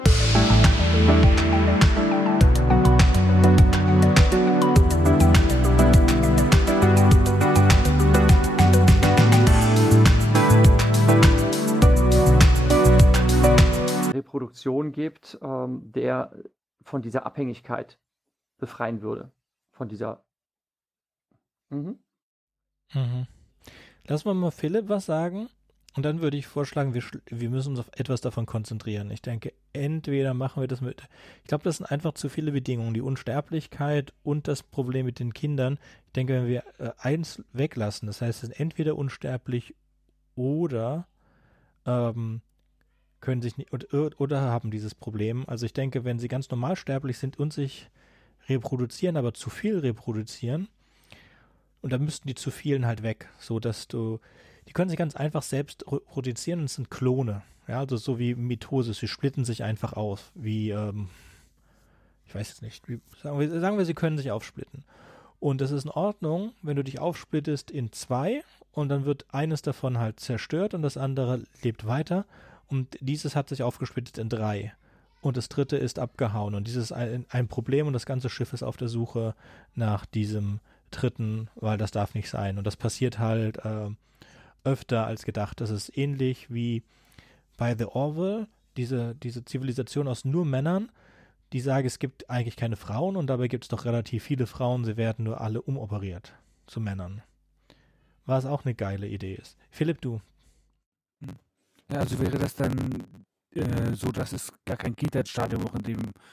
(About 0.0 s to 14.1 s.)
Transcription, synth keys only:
\new Staff \with { instrumentName = "Synth keys" } { \time 4/4 \key a \mixolydian \tempo 4 = 102 r8 <g a d' e'>8. r8 <g a d' e'>8. r8. <g a d' e'>8. | r8 <fis b d' fis'>8. r8 <fis b d' fis'>8. r8. <fis b d' fis'>8. | r8 <g b d' e'>8. r8 <g b d' e'>8. r8. <g b d' e'>16 <g b d' fis'>8~ | <g b d' fis'>16 r16 <g b d' fis'>8. r8 <g b d' fis'>8. r8. <g b d' fis'>8. |
<a d' e' g' a'>8. r8. <a d' e' g' b'>8. r8 <a d' e' g' b'>8. r8 | <b d' fis' b' d''>8. r8. <b d' fis' b' d''>8. r8 <b d' fis' b' d''>8. r8 | }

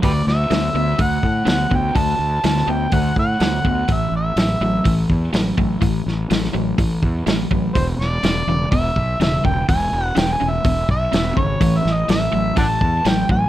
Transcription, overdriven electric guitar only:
\new Staff \with { instrumentName = "Overdriven electric guitar" } { \clef bass \time 4/4 \key a \major \tempo 4 = 124 <d a>4 <d b>8 <d b>8 <d a>4 <d b>8 <d b>8 | <d a>4 <d b>8 <d b>8 <d a>4 <d b>8 <d b>8 | <a, e>4 <a, fis>8 <a, fis>8 <a, e>4 <a, fis>8 <a, fis>8 | <a, e>4 <a, fis>8 <a, fis>8 <a, e>4 <a, fis>8 <a, fis>8 |
<e, b,>4 <e, cis>8 <e, cis>8 <e, b,>4 <e, cis>8 <e, cis>8 | <e, b,>4 <e, cis>8 <e, cis>8 <e, b,>4 <e, cis>8 <e, cis>8 | <a, e>4 <a, fis>8 <a, fis>8 <a, e>4 <a, fis>8 <a, fis>8 | }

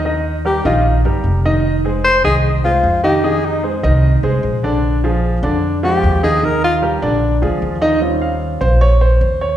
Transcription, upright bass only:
\new Staff \with { instrumentName = "Upright bass" } { \clef bass \time 4/4 \key ees \major \tempo 4 = 151 ees,4. bes,,4 g,,8 f,,4~ | f,,4. c,4. f,4~ | f,4. c,4 c,8 bes,,4~ | bes,,4. f,4. ees,4~ |
ees,4. bes,,4 d,8 ees,4~ | ees,4. bes,,4. ees,4 | }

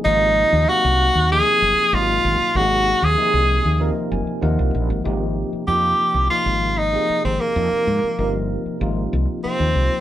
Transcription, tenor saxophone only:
\new Staff \with { instrumentName = "Tenor saxophone" } { \time 4/4 \key aes \mixolydian \tempo 4 = 96 ees'4 ges'4 aes'4 f'4 | ges'8. aes'4. r4. r16 | \key aes \major r4 g'4 f'8. ees'8. c'16 bes16~ | bes4~ bes16 r4. r16 c'4 | }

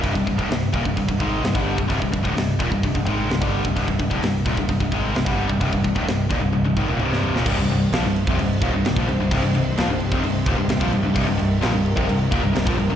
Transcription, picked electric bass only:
\new Staff \with { instrumentName = "Picked electric bass" } { \clef bass \time 4/4 \key c \minor \tempo 4 = 129 c,,16 c,,16 c,,16 d,,16 c,,8 ees,,16 c,,16 c,,16 c,,16 aes,,8 c,,16 g,,8 c,,16 | c,,16 c,,16 c,,16 d,,16 c,,8 ees,,16 c,,16 c,,16 c,,16 aes,,8 c,,16 g,,8 c,,16 | c,,16 c,,16 c,,16 d,,16 c,,8 ees,,16 c,,16 c,,16 c,,16 aes,,8 c,,16 g,,8 c,,16 | c,,16 c,,16 c,,16 d,,16 c,,8 ees,,16 c,,16 c,,16 c,,16 aes,,16 ees,,16 c,,8. ees,,16 |
c,,16 c,,16 c,,8 bes,,16 c,,8 f,,16 c,,8 ees,,16 c,,16 c,,16 bes,,16 c,,16 c,,16 | c,,16 c,,16 c,,8 bes,,16 c,,8 f,,16 c,,8 ees,,16 c,,16 c,,16 bes,,16 c,,16 c,,16 | c,,16 c,,16 c,,8 bes,,16 c,,8 f,,16 c,,8 ees,,16 c,,16 c,,16 bes,,16 c,,16 c,,16 | }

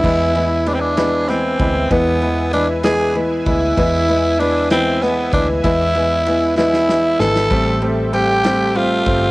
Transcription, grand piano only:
\new Staff \with { instrumentName = "Grand piano" } { \clef bass \time 6/8 \key e \phrygian \tempo 4. = 64 <e gis b>8 <e gis b>8 <e gis b>8 <e gis b>8 <e gis b>8 <e gis b>8 | <e gis b>8 <e gis b>8 <e gis b>8 <e gis b>8 <e gis b>8 <e gis b>8 | <e gis b>8 <e gis b>8 <e gis b>8 <e gis b>8 <e gis b>8 <e gis b>8 | <e gis b>8 <e gis b>8 <e gis b>8 <e gis b>8 <e gis b>8 <e gis b>8 |
<g a c'>8 <g a c'>8 <g a c'>8 <g a c'>8 <g a c'>8 <g a c'>8 | }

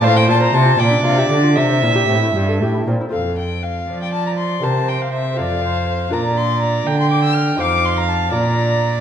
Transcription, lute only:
<<
  \new Staff \with { instrumentName = "Lute" } { \time 6/8 \key f \major \tempo 4. = 80 r16 c'16 f'16 c''16 c'16 f'16 r16 d'16 f'16 g'16 d'16 f'16 | r16 c'16 e'16 g'16 c'16 e'16 g'16 a'16 g'16 e'16 c'16 e'16 | <c' f' a'>2. | <c' g' bes'>4. <c' f' a'>4. |
<d' f' bes'>2. | <ees' f' c''>4. <d' f' d''>4. | }
  \new Staff \with { instrumentName = "Lute" } { \clef bass \time 6/8 \key f \major a,8 bes,8 c8 bes,8 c8 d8 | c8 bes,8 a,8 g,8 a,8 bes,8 | f,4. f4. | c4. f,4. |
bes,4. d4. | f,4. bes,4. | }
>>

